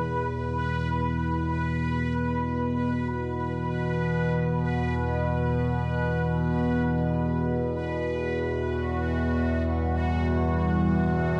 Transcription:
Already playing: E2 B2 B4
8.70 E2 F#4
9.23 G3
9.60 E4
9.73 E5
10.37 C5

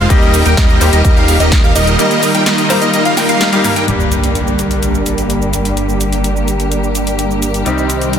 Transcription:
Already playing: G#3 C4 F4 A#4
0.09 D#1 D#3 G3 A#3 D#4 G4 A#4 D#5, kick, closed hi-hat, shaker
0.22 shaker
0.34 open hi-hat, shaker
0.46 D#1 G3 A#3 D#4 A#4 G5, closed hi-hat, shaker
0.57 D#1 G3 A#3 D#4 A#4 D#5, kick, snare, closed hi-hat, shaker
0.69 shaker
0.80 D#1 G3 A#3 D#4 G4 A#4 C5, open hi-hat, shaker
0.93 D#1 G3 A#3 D#4 A#4 D#5, closed hi-hat, shaker
1.05 D#1 G3 A#3 D#4 A#4 D#5, kick, closed hi-hat, shaker
1.16 D#1 G3 A#3 D#4 A#4 F5, shaker
1.28 open hi-hat, shaker
1.40 D#1 G3 A#3 D#4 A#4 D#5, closed hi-hat, shaker
1.52 kick, snare, closed hi-hat, shaker
1.64 D#1 G3 A#3 D#4 A#4 F5, shaker
1.76 D#1 G3 A#3 D#4 A#4 D#5, open hi-hat, shaker
1.87 closed hi-hat, shaker
1.98 G3 A#3 D#4 F4 A#4 D#5, closed hi-hat, shaker
2.11 closed hi-hat, shaker
2.23 open hi-hat, shaker
2.35 G3 A#3 D#4 A#4 G5, closed hi-hat, shaker
2.46 G3 A#3 D#4 A#4 D#5, snare, closed hi-hat, shaker
2.58 closed hi-hat, shaker
2.69 G3 A#3 D#4 A#4 C5, open hi-hat, shaker
2.82 G3 A#3 D#4 A#4 D#5, closed hi-hat, shaker
2.94 G3 A#3 D#4 A#4 D#5, closed hi-hat, shaker
3.05 G3 A#3 D#4 A#4 F5, closed hi-hat, shaker
3.17 G3 A#3 D#4 A#4 G5, snare, open hi-hat, shaker
3.29 G3 A#3 D#4 A#4 F5, closed hi-hat, shaker
3.41 snare, closed hi-hat, shaker
3.52 G3 A#3 D#4 G4 A#4 F5, closed hi-hat, shaker
3.64 G2 G3 A#3 D#4 A#4, open hi-hat, shaker
3.76 G3 A#3 D#4 A#4 G5, closed hi-hat, shaker
3.87 G1 G2 D3 G3 A#3 D4 G4 A#4 D5, closed hi-hat, impact, shaker
4.00 shaker
4.12 closed hi-hat, shaker
4.24 closed hi-hat, shaker
4.35 closed hi-hat, shaker
4.47 shaker
4.59 closed hi-hat, shaker
4.71 closed hi-hat, shaker
4.83 closed hi-hat, shaker
4.95 shaker
5.06 closed hi-hat, shaker
5.18 closed hi-hat, shaker
5.30 closed hi-hat, shaker
5.42 shaker
5.53 closed hi-hat, shaker
5.65 closed hi-hat, shaker
5.77 closed hi-hat, shaker
5.89 shaker
6.01 closed hi-hat, shaker
6.13 closed hi-hat, shaker
6.24 closed hi-hat, shaker
6.36 shaker
6.48 closed hi-hat, shaker
6.60 closed hi-hat, shaker
6.72 closed hi-hat, shaker
6.84 shaker
6.95 closed hi-hat, shaker
7.07 closed hi-hat, shaker
7.19 closed hi-hat, shaker
7.31 shaker
7.42 closed hi-hat, shaker
7.54 closed hi-hat, shaker
7.65 C2 C3 D#3 G3 C4 D#4 G4 C5 D#5, closed hi-hat, shaker
7.78 shaker
7.90 closed hi-hat, shaker
8.02 closed hi-hat, shaker
8.13 closed hi-hat, shaker

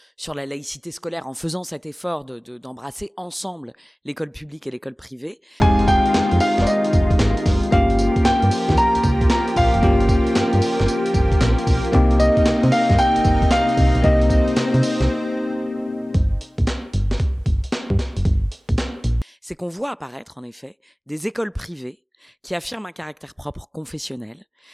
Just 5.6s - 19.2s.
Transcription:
Already playing: D#3 G#3 F4
5.61 F1 G#3 C4 D#4 G4 G#5, kick, closed hi-hat
5.79 closed hi-hat
5.88 G5, kick, closed hi-hat, tambourine
6.06 closed hi-hat
6.14 F2, snare, clap, closed hi-hat, tambourine
6.31 F2, closed hi-hat
6.40 F5, open hi-hat, tambourine
6.58 F1, snare, closed hi-hat
6.62 D5
6.67 D#5, closed hi-hat, tambourine
6.85 closed hi-hat
6.93 F1, kick, closed hi-hat, tambourine
7.11 kick, closed hi-hat
7.19 G#1, snare, clap, closed hi-hat, tambourine
7.37 closed hi-hat
7.46 F#1, kick, snare, open hi-hat, tambourine
7.64 closed hi-hat
7.71 G1 F3 A#3 C#4 F4 G4 F5, kick, closed hi-hat
7.90 closed hi-hat
7.99 closed hi-hat, tambourine
8.16 kick, closed hi-hat
8.25 G2 G5, snare, clap, closed hi-hat, tambourine
8.42 G2, closed hi-hat
8.51 open hi-hat, tambourine
8.69 D#2, kick, snare, closed hi-hat
8.77 A#5, closed hi-hat, tambourine
8.95 C#2, closed hi-hat
9.04 C#2, kick, closed hi-hat, tambourine
9.21 kick, closed hi-hat
9.30 A#5, snare, clap, closed hi-hat, tambourine
9.48 closed hi-hat
9.56 A#1 F5, kick, open hi-hat, tambourine
9.74 F#1, closed hi-hat
9.82 G1 A#3 C#4 F4 G4, kick, closed hi-hat
10.00 closed hi-hat
10.09 kick, closed hi-hat, tambourine
10.27 closed hi-hat
10.35 G2, snare, clap, closed hi-hat, tambourine
10.53 G2, closed hi-hat
10.62 open hi-hat, tambourine
10.80 G1, snare, closed hi-hat
10.88 closed hi-hat, tambourine
11.06 closed hi-hat
11.14 G1, kick, closed hi-hat, tambourine
11.32 kick, closed hi-hat
11.41 A#1, snare, clap, closed hi-hat, tambourine
11.58 closed hi-hat
11.67 B1, kick, open hi-hat, tambourine
11.85 closed hi-hat
11.92 C2 C3 A#3 C4 D#4 G4, kick, closed hi-hat
12.11 closed hi-hat
12.20 D#5, closed hi-hat, tambourine
12.37 kick, closed hi-hat
12.46 C3, snare, clap, closed hi-hat, tambourine
12.63 C3, closed hi-hat
12.72 F5, open hi-hat, tambourine
12.90 G2, kick, snare, closed hi-hat
12.98 G5, closed hi-hat, tambourine
13.16 G1, closed hi-hat
13.25 G1, kick, closed hi-hat, tambourine
13.42 kick, closed hi-hat
13.51 F5, snare, clap, closed hi-hat, tambourine
13.69 closed hi-hat
13.77 C2, kick, open hi-hat, tambourine
13.95 B1, closed hi-hat
14.03 C2 A#3 C4 D#4 G4 D#5, kick, closed hi-hat
14.21 closed hi-hat
14.30 kick, closed hi-hat, tambourine
14.48 closed hi-hat
14.56 C3, snare, clap, closed hi-hat, tambourine
14.74 C3, closed hi-hat
14.83 open hi-hat, tambourine
15.00 C2, snare, closed hi-hat
16.14 G1, kick, closed hi-hat
16.41 closed hi-hat
16.58 A#1, kick, closed hi-hat
16.67 snare, clap, closed hi-hat
16.93 G1, closed hi-hat
17.11 snare, closed hi-hat
17.20 kick, closed hi-hat
17.38 G1
17.46 G1, kick, closed hi-hat
17.64 closed hi-hat
17.72 snare, clap, closed hi-hat
17.90 G2, kick
17.99 snare, closed hi-hat
18.16 F#1, closed hi-hat
18.25 G1, kick, closed hi-hat
18.52 closed hi-hat
18.69 A#1, kick, closed hi-hat
18.78 snare, clap, closed hi-hat
19.04 A#1, closed hi-hat

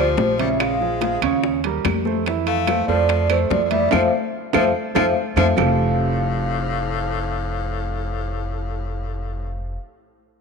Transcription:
Already playing: D2 C5
0.00 F3 F4 G4
0.17 A#1, high bongo, low bongo, high conga, low timbale
0.39 C#3 G3 C#4 C#5 E5, high conga, high timbale
0.60 G#3, high bongo, high conga, high timbale, claves
0.81 F3 F4 G#4, high bongo, high conga
1.01 F3 F4 G#4, high bongo, high conga, high timbale
1.22 D#2 C#3 C#4 C#5, high timbale, claves
1.43 high bongo, high conga
1.64 G3 G4 A#4, high bongo, high conga, high timbale
1.84 F2, high bongo, low bongo, high conga, high timbale, claves
2.05 A3 A4 C5, high bongo, high conga
2.26 E3 E4 E5, high bongo, high timbale
2.47 A3 F5, high conga, high timbale
2.67 A3 A4 C5, high bongo, high conga, high timbale, claves
2.87 F2 F3 A3 A4 C5 D5
3.09 high bongo, high conga, high timbale
3.29 E3 A3 A4 C5, high conga, high timbale, claves
3.50 F2 F3 D5, high bongo, low bongo, high conga, low timbale
3.65 F3 D5
3.70 E3 G3 E4 E5, high conga, high timbale
3.91 F2 F3 F4 A4 C5 E5 F5, low bongo, high conga, high timbale, claves
4.53 F2 F3 F4 A4 C5 E5 F5, low bongo, high conga, high timbale, claves
4.95 F2 F3 F4 A4 C5 E5 F5, low bongo, high conga, high timbale, claves
5.36 F2 F3 F4 A4 C5 E5 F5, low bongo, high conga, high timbale, claves
5.57 F1 A2 F3 C4 F4 G4 A4 F5, low bongo, low conga, low timbale, claves

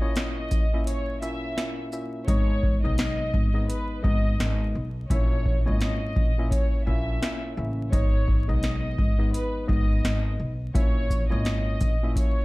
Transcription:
0.00 A#2 A#3 C#4 E4 C#5 D#5
0.16 snare, closed hi-hat
0.51 kick, closed hi-hat, shaker
0.73 A#2 A#3 C#4 E4 E5
0.87 C#5, closed hi-hat
1.21 A#2 A#3 C#4 E4 E5, closed hi-hat, shaker
1.57 A#2 A#3 C#4 E4 E5, snare, closed hi-hat
1.92 A#2 A#3 C#4 E4 E5, shaker
2.27 G#1 G#2 G#3 B3 D#4 C#5 D#5, kick, closed hi-hat
2.63 kick
2.83 B1 G#2 G#3 B3 D#4 D#5
2.98 snare, closed hi-hat
3.34 G#1, kick
3.54 G#2 G#3 B3 D#4 D#5
3.69 B4, closed hi-hat
4.03 G#1 G#2 G#3 B3 D#4 D#5, kick
4.40 G#1, snare, closed hi-hat
4.75 B1
5.09 A#1 A#2 A#3 C#4 E4 C#5 E5, kick, closed hi-hat
5.46 kick
5.65 G#1 A#2 A#3 C#4 E4 C#5 D#5
5.81 snare, closed hi-hat
6.16 A#1, kick
6.38 A#2 A#3 C#4 E4 E5
6.51 C#5, kick, closed hi-hat
6.86 A#1 A#2 A#3 C#4 E4 E5
7.21 A#2 A#3 C#4 E4 E5, snare, closed hi-hat
7.57 A1 C#3 A#3 C#4 E4 E5
7.92 G#1 G#2 G#3 B3 D#4 C#5 D#5, kick, closed hi-hat
8.28 kick
8.48 B1 G#2 G#3 B3 D#4 D#5
8.63 snare, closed hi-hat
8.99 G#1, kick
9.18 G#2 G#3 B3 D#4 D#5
9.33 B4, closed hi-hat
9.67 G#1 G#2 G#3 B3 D#4 D#5, kick
10.04 G#1, snare, closed hi-hat
10.40 B1
10.74 A#1 A#2 A#3 C#4 E4 C#5 E5, kick, closed hi-hat
11.10 kick, shaker
11.30 G#1 A#2 A#3 C#4 E4 C#5 D#5
11.45 snare, closed hi-hat
11.81 A#1, kick, closed hi-hat, shaker
12.03 A#2 A#3 C#4 E4 E5
12.16 C#5, kick, closed hi-hat

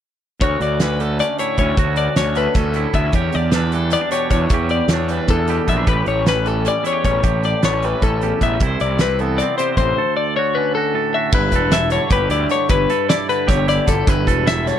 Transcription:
0.41 D2 F#4 C#5, kick, closed hi-hat
0.60 D2 D5, closed hi-hat
0.80 C#4 B4, snare, closed hi-hat
1.00 D3 A3 A4, closed hi-hat
1.19 C#4 D5, closed hi-hat
1.38 A2 E4 C#5, closed hi-hat
1.57 D2 C#4 C#5, kick, closed hi-hat
1.77 D2 F#4, kick, closed hi-hat
1.96 D5, closed hi-hat
2.16 D2 C#4 C#5, snare, closed hi-hat
2.35 D3 A3 B4, closed hi-hat
2.54 D2 C#4 A4, kick, snare, closed hi-hat
2.74 A2 E4, closed hi-hat
2.93 D2 B3 E5, kick, closed hi-hat
3.05 C#4
3.12 E2 G4 C#5, kick, closed hi-hat
3.32 E2 D5, closed hi-hat
3.51 D4 B4, snare, closed hi-hat
3.72 E3 G3 A4, closed hi-hat
3.90 B3 D5, closed hi-hat
4.01 D4
4.11 B2 G4 C#5, closed hi-hat
4.30 E2 D4 C#5, kick, closed hi-hat
4.49 E2, kick, closed hi-hat
4.54 G4
4.69 D5, closed hi-hat
4.88 E2 C#5, snare, closed hi-hat
4.93 D4
5.08 E3 G3 B4, closed hi-hat
5.28 E2 D4 A4, kick, closed hi-hat
5.47 B2 G4, closed hi-hat
5.68 A#1 B3 E5, kick, closed hi-hat
5.77 D4
5.86 A1 A2 G4 B4, kick, closed hi-hat
6.06 A1 C#5, closed hi-hat
6.26 C#4 B4, snare, closed hi-hat
6.46 E3 G3 A4, closed hi-hat
6.65 C#4 D5, closed hi-hat
6.83 E2 E4 C#5, closed hi-hat
6.93 G4
7.04 A1 C#4 C#5, kick, closed hi-hat
7.23 A1 A2 G4, kick, closed hi-hat
7.43 D5, closed hi-hat
7.63 A1 B3 C#5, snare, closed hi-hat
7.73 C#4
7.83 E3 G3 B4, closed hi-hat
8.02 A1 C#4 A4, kick, closed hi-hat
8.22 E2 G4, closed hi-hat
8.41 A1 B3 E5, kick, closed hi-hat
8.53 C#4
8.60 C2 C3 E4 C5, kick, closed hi-hat
8.80 C2 D5, closed hi-hat
8.99 C4 B4, snare, closed hi-hat
9.19 E3 B3 A4, closed hi-hat
9.38 C4 D5, closed hi-hat
9.58 C3 G4 C5, closed hi-hat
9.77 A1 C4 C5, kick, closed hi-hat
9.97 D2 A4
10.17 D5
10.36 F#4 C#5
10.55 D3 C#4 B4
10.75 F#4 A4
10.94 A2 A4
11.14 F#4 E5
11.32 G1 G2 E4 B4, kick, crash
11.52 E1 A4, kick, closed hi-hat
11.71 E4 E5, snare, closed hi-hat
11.90 D3 C#5, closed hi-hat
12.10 G1 G4 B4, kick, closed hi-hat
12.30 D2 E4 D5, closed hi-hat
12.49 D3 C#5, closed hi-hat
12.69 G1 G2 E4 B4, kick, closed hi-hat
12.90 A4, closed hi-hat
13.09 E4 D5, snare, closed hi-hat
13.29 D3 B4, closed hi-hat
13.47 G1 G4 C#5, kick, snare, closed hi-hat
13.68 E4 D5, snare, closed hi-hat
13.86 G1 D3 A4, kick, closed hi-hat
14.07 G1 G2 E4 B4, kick, closed hi-hat
14.27 E1 A4, kick, closed hi-hat
14.46 E4 E5, snare, closed hi-hat
14.66 D3 C#5, snare, closed hi-hat

